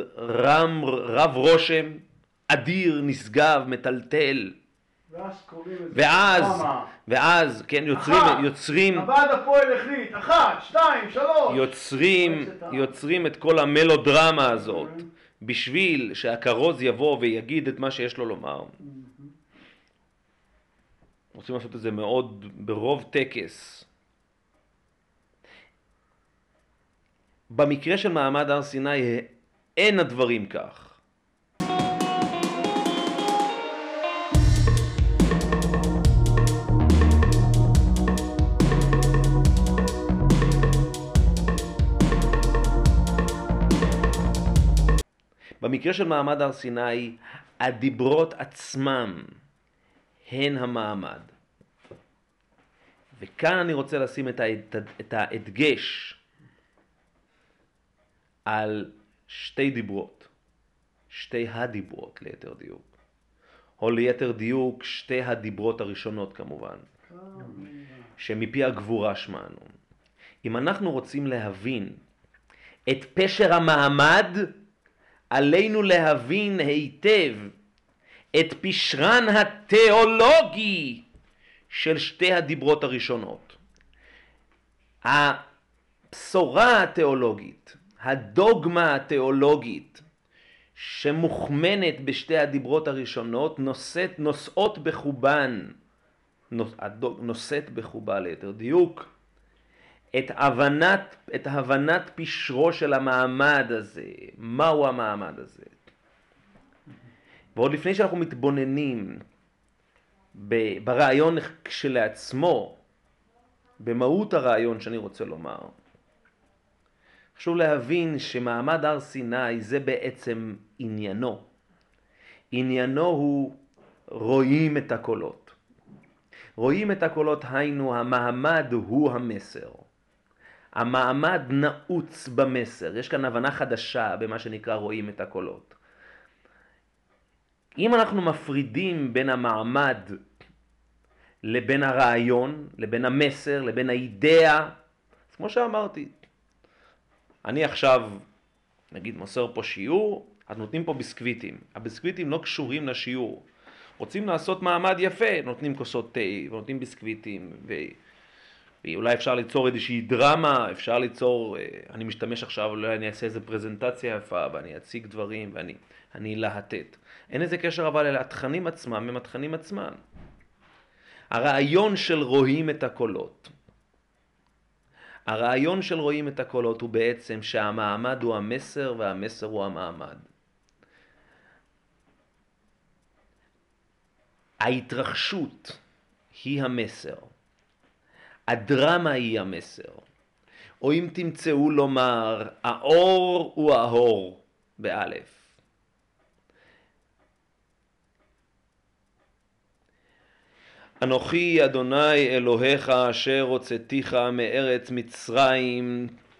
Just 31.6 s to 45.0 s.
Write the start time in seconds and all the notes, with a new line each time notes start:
Already playing: D#2 D#3 A#3 D#4 F#4 A#4 F#5, riser
31.70 F#4
31.79 kick, snare
32.00 F#4, snare, closed hi-hat
32.22 kick, snare
32.33 F4
32.43 snare, closed hi-hat
32.64 G#4, kick, snare
32.76 snare
32.86 F4, snare, closed hi-hat
32.97 snare
33.07 kick, snare
33.18 G#4, snare
33.28 snare, closed hi-hat
33.40 snare, closed hi-hat
33.49 A#4, swell
34.04 F4
34.35 D#1 D#3 D#4 F4 F#4 A#4, kick, closed hi-hat, crash, sub drop
34.56 closed hi-hat
34.67 cross-stick
34.77 closed hi-hat
34.98 kick
35.20 A#1, snare, closed hi-hat
35.31 cross-stick
35.41 closed hi-hat
35.52 cross-stick
35.62 closed hi-hat
35.74 cross-stick
35.84 closed hi-hat
36.05 D#1, kick, closed hi-hat
36.26 closed hi-hat
36.37 cross-stick
36.47 closed hi-hat
36.69 D#1
36.80 D#2
36.90 snare, closed hi-hat
37.01 cross-stick
37.11 closed hi-hat
37.23 D#1, cross-stick
37.32 closed hi-hat
37.44 D#1
37.54 closed hi-hat
37.65 D#1
37.75 B1 B4, kick, closed hi-hat
37.96 closed hi-hat
38.08 cross-stick
38.18 closed hi-hat
38.39 kick
38.60 F#1, snare, closed hi-hat
38.72 cross-stick
38.81 closed hi-hat
38.93 cross-stick
39.03 closed hi-hat
39.14 cross-stick
39.24 closed hi-hat
39.45 B1, kick, closed hi-hat
39.57 closed hi-hat
39.66 closed hi-hat
39.78 cross-stick
39.88 closed hi-hat
40.09 B1
40.20 F#1
40.30 snare, closed hi-hat
40.42 cross-stick
40.52 closed hi-hat
40.63 cross-stick
40.73 closed hi-hat
40.94 closed hi-hat
41.15 A#1 D4 F4 A#4, kick, closed hi-hat
41.37 closed hi-hat
41.48 cross-stick
41.58 closed hi-hat
41.79 kick
42.00 F1, snare, closed hi-hat
42.12 cross-stick
42.22 closed hi-hat
42.33 cross-stick
42.43 closed hi-hat
42.55 cross-stick
42.64 closed hi-hat
42.86 A#1, kick, closed hi-hat
43.07 closed hi-hat
43.18 cross-stick
43.28 closed hi-hat
43.49 A#1
43.61 A#1
43.71 snare, closed hi-hat
43.82 cross-stick
43.92 closed hi-hat
44.03 A#1, cross-stick
44.13 closed hi-hat
44.25 A#1
44.35 closed hi-hat
44.46 A#1
44.56 G#1 D#4 G#4 B4, kick, closed hi-hat
44.77 closed hi-hat
44.89 cross-stick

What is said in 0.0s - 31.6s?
רם, רב רושם, אדיר, נשגב, מטלטל. ואז קוראים לזה ואז, כן, יוצרים, אחת, יוצרים, הוועד הפועל החליט, אחת, שתיים, שלוש. יוצרים. יוצרים את כל המלודרמה הזאת בשביל שהכרוז יבוא ויגיד את מה שיש לו לומר. רוצים לעשות את זה מאוד ברוב טקס. במקרה של מעמד הר סיני אין הדברים כך.